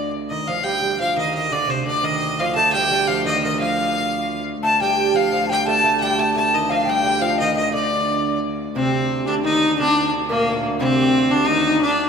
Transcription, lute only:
0.31 D#3
0.49 F3
0.64 G3
0.82 G3
1.00 F3
1.17 D#3
1.52 D3
1.68 C3
1.86 D3
2.03 D#3
2.40 F3
2.56 A3
2.74 G3
2.91 G3
3.09 F3
3.25 D#3
3.44 D#3
3.61 F3
4.63 A3
4.81 G3
5.14 F3
5.33 F3
5.50 G3
5.67 A3
5.84 A3
6.02 G3
6.18 A3
6.35 A3
6.54 D#3
6.70 F3
6.87 G3
7.04 G3
7.22 F3
7.42 D#3
7.57 D#3
7.67 D#3
7.74 D3
8.76 C3
9.28 D2
9.44 D#2
9.79 D2
10.31 A#2
10.52 A#2
10.80 C3
11.32 D2
11.48 D#2
11.82 D2

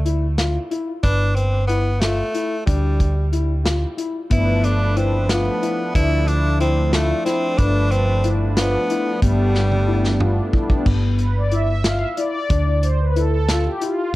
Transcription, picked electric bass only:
Already playing: D2
1.04 G1
2.67 D2
4.31 G1
5.95 D2
7.59 G1
9.22 G1
10.86 G1
12.50 D2

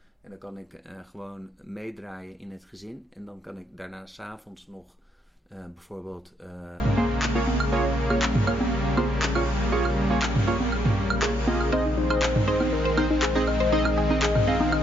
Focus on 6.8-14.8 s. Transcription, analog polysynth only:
6.97 A#3 F4 G#4 C5
7.35 A#3 F4 G#4 C#5
7.72 A#3 F4 G#4 C#5
8.10 A#3 F4 G#4 C#5
8.47 A#3 F4 G#4 C#5
8.97 A#3 F4 G#4 C5
9.35 A#3 F4 G#4 C#5
9.72 A#3 F4 G#4 C#5
10.10 A#3 F4 G#4 C#5
10.47 A#3 F4 G#4 C#5
11.22 A#3 F4 G#4 C#5
11.47 A#3 F4 G#4 D#5
11.72 C4 D#4 G#4 D#5
12.10 C4 D#4 G#4 D#5
12.47 C4 D#4 G#4 D#5
12.97 C4 D#4 G#4 C5
13.35 C4 D#4 G#4 D#5
13.72 C4 D#4 G#4 D#5
14.10 C4 D#4 G#4 D#5
14.47 C4 D#4 G#4 D#5

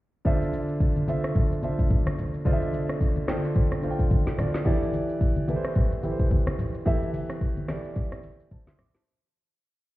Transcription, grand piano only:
0.25 D3 D4 F4 C5 E5
1.07 D3 D4 F4 C5 E5
1.63 D3 D4 F4 C5 E5
2.45 D3 D4 F4 C5 D#5
2.53 E5
3.27 D3 D4 F4 C5 G5
3.82 D3 D4 F4 C5 F5
3.91 G5
4.38 D3 D4 F4 C5 D5
4.65 E3 E4 G4 A4 D5
5.48 E3 E4 G4 A4 B4
5.56 C5
6.03 E3 E4 G4 A4 B4
6.11 C5
6.86 E3 E4 G4 A4 E5
7.68 E3 E4 G4 A4 D5
8.51 C5 A5
8.67 E5 C6
8.79 D6
8.94 C5 A5

